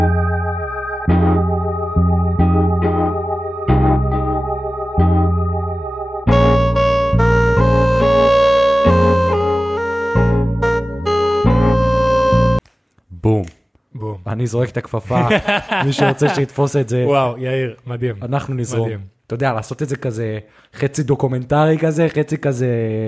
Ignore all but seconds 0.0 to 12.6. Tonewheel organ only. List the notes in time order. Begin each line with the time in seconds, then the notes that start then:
Already playing: G#4 D#5 G5
1.09 G4 G#4 D#5
6.27 G#3 C#4 A#4
11.44 G#3 C4 C#4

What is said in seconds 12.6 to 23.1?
בום. בום. אני זורק את הכפפה, מי שרוצה שיתפוס את זה, וואו, יאיר, מדהים. אנחנו נזרום. מדהים. אתה יודע, לעשות את זה כזה חצי דוקומנטרי כזה, חצי כזה,